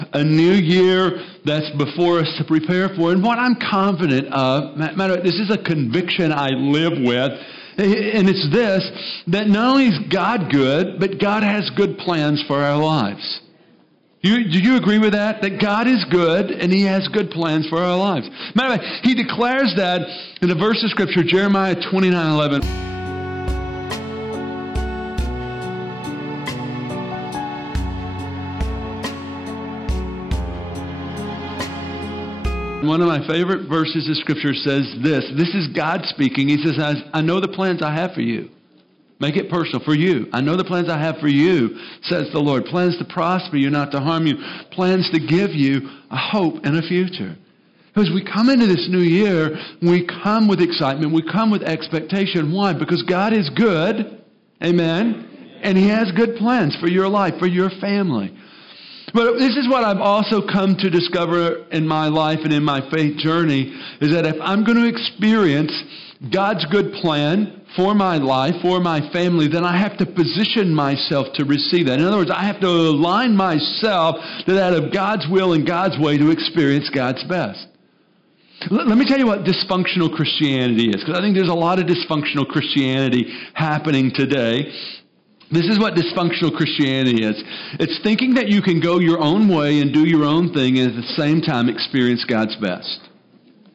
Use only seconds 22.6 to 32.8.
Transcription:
22.61 25.14 F#2 medium
22.61 25.17 C#3 medium
22.61 25.17 F#3 soft
22.61 30.28 A3 medium
22.61 25.17 F#4 soft
22.61 23.92 F#4 medium
22.61 30.28 A4 medium
22.61 kick loud
22.61 crash medium
23.06 24.72 C#3 soft
23.06 closed hi-hat soft
23.48 24.32 C#4 soft
23.48 kick medium
23.48 closed hi-hat medium
23.90 24.74 A3 medium
23.90 24.37 A4 medium
23.90 cross-stick medium
23.90 closed hi-hat medium
24.32 25.17 C#4 soft
24.32 24.76 F#4 medium
24.32 closed hi-hat soft
24.75 25.17 A3 soft
24.75 25.16 F#4 medium
24.75 kick medium
24.75 closed hi-hat soft
25.18 26.47 B2 medium
25.18 27.73 D3 medium
25.18 27.73 B3 medium
25.18 26.12 F#4 medium
25.18 30.28 F#4 medium
25.18 kick medium
25.18 closed hi-hat medium
25.61 26.89 F#3 soft
25.61 closed hi-hat soft
26.04 27.33 D4 soft
26.04 closed hi-hat medium
26.46 27.72 B2 soft
26.46 cross-stick medium
26.46 closed hi-hat medium
26.89 27.73 F#3 soft
26.89 27.10 D5 medium
26.89 closed hi-hat soft
27.12 27.31 F#5 soft
27.32 27.75 D4 soft
27.32 27.73 G#5 medium
27.32 closed hi-hat medium
27.75 30.28 F#2 medium
27.75 32.82 C#3 medium
27.75 30.29 F#3 medium
27.75 kick loud
27.75 closed hi-hat medium
28.18 29.85 C#3 soft
28.18 closed hi-hat soft
28.60 29.46 A3 medium
28.60 kick medium
28.60 closed hi-hat medium
29.03 30.28 C#4 medium
29.03 cross-stick medium
29.03 closed hi-hat medium
29.46 30.29 A3 soft
29.46 closed hi-hat soft
29.89 30.31 F#3 medium
29.89 kick medium
29.89 closed hi-hat medium
30.31 32.82 F2 medium
30.31 32.82 F3 medium
30.31 32.82 G#3 medium
30.31 32.82 F4 medium
30.31 32.82 G#4 medium
30.31 kick loud
30.31 closed hi-hat medium
30.74 32.41 C#3 soft
30.74 closed hi-hat soft
31.17 32.01 G#3 soft
31.17 closed hi-hat medium
31.59 32.82 C#4 medium
31.59 cross-stick medium
31.59 closed hi-hat medium
32.02 32.82 G#3 soft
32.02 closed hi-hat soft
32.44 32.82 F3 soft
32.44 32.82 G#4 medium
32.44 kick medium
32.44 closed hi-hat medium

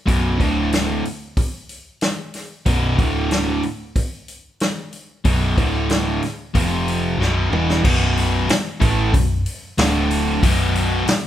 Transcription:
0.06 0.38 B0 medium
0.06 0.38 B1 medium
0.06 0.38 F#2 medium
0.06 0.38 B2 medium
0.06 kick loud
0.06 open hi-hat medium
0.39 1.00 D1 medium
0.39 1.03 D2 medium
0.39 1.03 A2 medium
0.39 1.03 D3 medium
0.39 kick loud
0.39 open hi-hat soft
0.72 snare loud
0.72 open hi-hat medium
1.05 open hi-hat soft
1.37 kick loud
1.37 open hi-hat medium
1.69 open hi-hat soft
2.01 snare loud
2.01 open hi-hat medium
2.34 snare soft
2.34 open hi-hat medium
2.66 2.96 B0 medium
2.66 2.97 B1 medium
2.66 2.97 F#2 medium
2.66 2.98 B2 medium
2.66 kick loud
2.66 open hi-hat medium
2.97 3.59 D1 medium
2.97 3.62 D2 medium
2.97 3.62 A2 medium
2.97 3.62 D3 medium
2.97 kick loud
2.97 open hi-hat soft
3.31 snare loud
3.31 open hi-hat medium
3.63 open hi-hat soft
3.96 kick medium
3.96 open hi-hat medium
4.28 open hi-hat soft
4.60 snare loud
4.60 open hi-hat medium
4.93 open hi-hat soft
5.24 5.55 B0 medium
5.24 5.56 B1 medium
5.24 5.56 F#2 medium
5.24 5.57 B2 medium
5.24 kick loud
5.24 open hi-hat medium
5.57 6.18 D1 medium
5.57 6.21 D2 medium
5.57 6.21 A2 medium
5.57 6.21 D3 medium
5.57 kick loud
5.57 open hi-hat soft
5.89 snare loud
5.89 open hi-hat medium
6.22 snare soft
6.22 open hi-hat soft
6.54 7.15 F1 medium
6.54 7.18 F2 medium
6.54 7.18 C3 medium
6.54 7.19 F3 medium
6.54 kick loud
6.54 open hi-hat medium
6.88 open hi-hat soft
7.18 7.49 B0 medium
7.18 7.50 B1 medium
7.18 7.51 F#2 medium
7.18 7.50 B2 loud
7.18 snare medium
7.51 7.82 E1 medium
7.51 7.82 E2 medium
7.51 7.83 B2 medium
7.51 7.83 E3 medium
7.51 mid tom medium
7.70 snare medium
7.83 8.45 B0 loud
7.83 8.47 B1 loud
7.83 8.47 F#2 loud
7.83 8.48 B2 loud
7.83 kick loud
7.83 crash loud
8.17 open hi-hat medium
8.48 muted picked electric bass stroke soft
8.48 muted overdriven electric guitar stroke medium
8.48 snare loud
8.48 open hi-hat medium
8.80 9.11 A1 loud
8.80 9.12 A2 medium
8.80 9.12 E3 loud
8.80 9.12 A3 loud
8.80 kick medium
8.80 open hi-hat soft
9.13 9.44 B0 medium
9.13 9.39 B1 medium
9.13 9.39 F#2 medium
9.13 kick loud
9.13 open hi-hat medium
9.46 open hi-hat medium
9.78 10.38 D1 medium
9.78 10.41 D2 medium
9.78 10.42 A2 medium
9.78 10.42 D3 loud
9.78 snare loud
9.78 open hi-hat medium
10.10 open hi-hat medium
10.42 11.03 B0 medium
10.42 11.05 B1 loud
10.42 11.06 F#2 medium
10.42 11.06 B2 loud
10.42 kick loud
10.42 open hi-hat medium
10.75 open hi-hat medium
11.06 muted overdriven electric guitar stroke medium
11.06 muted picked electric bass stroke soft
11.06 snare loud
11.06 open hi-hat medium

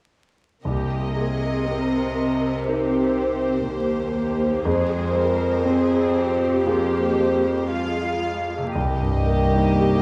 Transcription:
0.64 4.62 C2 soft
0.64 3.62 C3 soft
0.64 1.63 A#3 soft
0.64 1.13 G4 soft
0.64 2.63 D#5 soft
1.15 1.66 G#4 soft
1.66 2.15 C4 soft
1.66 3.27 C4 soft
1.66 2.67 A#4 soft
2.16 3.63 C4 soft
2.66 4.62 D#4 soft
2.66 3.65 G4 soft
2.66 4.63 A#4 soft
2.66 4.65 C5 soft
3.66 4.66 D#2 soft
3.66 4.64 A#3 soft
3.66 4.14 G4 soft
4.15 4.65 G4 soft
4.65 8.71 F2 soft
4.65 8.55 F2 medium
4.65 5.66 G#3 soft
4.65 5.16 G#4 soft
4.65 6.64 C5 medium
5.15 5.66 A#4 soft
5.65 6.68 C4 soft
5.65 7.29 C4 soft
5.65 6.17 G#4 medium
6.18 7.71 G4 medium
6.66 7.71 A#3 soft
6.66 8.71 F4 soft
6.66 8.71 G#4 soft
6.66 7.69 C5 soft
7.71 8.54 G#3 soft
7.71 8.56 F4 soft
7.71 8.56 F5 soft
8.58 10.02 C3 soft
8.63 10.02 A#3 soft
8.67 10.02 G4 soft
8.72 10.02 C2 soft
8.72 10.02 D#5 soft
8.76 10.02 A#3 soft
8.76 10.02 G4 soft
8.76 10.02 D#5 soft
9.01 9.42 G2 soft
9.26 9.68 A#3 soft
9.54 9.94 D#4 soft
9.80 10.02 G4 soft

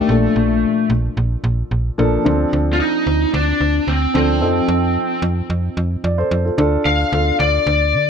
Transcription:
0.00 0.11 D#3 medium
0.00 0.86 A3 medium
0.00 0.11 A#3 medium
0.00 0.09 D4 medium
0.00 0.12 G4 medium
0.09 0.29 A#1 loud
0.09 0.88 A#2 medium
0.09 0.88 F3 medium
0.09 0.89 D4 medium
0.09 0.89 A4 medium
0.36 0.65 A#1 loud
0.90 1.10 A#1 loud
1.17 1.37 A#1 loud
1.44 1.64 A#1 loud
1.71 1.91 A#1 medium
1.98 2.18 A#1 loud
1.98 2.18 F3 medium
1.98 2.18 A#3 medium
1.98 2.19 D4 medium
1.98 2.19 A4 loud
2.25 2.46 D2 loud
2.25 3.04 F3 medium
2.25 3.04 C4 medium
2.25 3.05 D4 medium
2.25 3.05 A4 medium
2.53 2.82 D2 loud
2.73 2.80 F4 medium
2.80 3.33 D#4 loud
3.07 3.26 D2 loud
3.34 3.53 D2 loud
3.34 3.90 D4 loud
3.61 3.80 D2 medium
3.88 4.07 D2 loud
3.88 4.15 C4 medium
4.14 4.43 D2 loud
4.14 4.34 F3 medium
4.14 4.34 C4 medium
4.14 5.20 C4 medium
4.14 4.35 D4 medium
4.14 4.35 A4 medium
4.41 4.61 F2 loud
4.41 5.21 F3 medium
4.41 5.21 C4 medium
4.41 5.21 D#4 medium
4.41 5.21 A4 medium
4.68 4.98 F2 loud
5.22 5.42 F2 loud
5.50 5.69 F2 loud
5.77 5.97 F2 loud
6.04 6.24 F2 loud
6.04 6.17 D5 medium
6.18 6.43 A4 medium
6.18 6.44 C5 medium
6.31 6.51 F2 loud
6.45 6.57 F4 medium
6.45 6.58 A4 medium
6.58 6.78 D2 loud
6.58 6.98 D4 medium
6.58 6.98 F4 medium
6.58 6.98 A4 loud
6.85 7.05 D2 loud
6.85 7.39 F5 loud
7.12 7.32 D2 loud
7.12 7.91 D4 medium
7.12 7.91 F4 medium
7.12 7.92 A4 medium
7.40 7.59 D2 loud
7.40 8.09 D5 medium
7.67 7.95 D2 loud
7.94 8.09 D3 loud

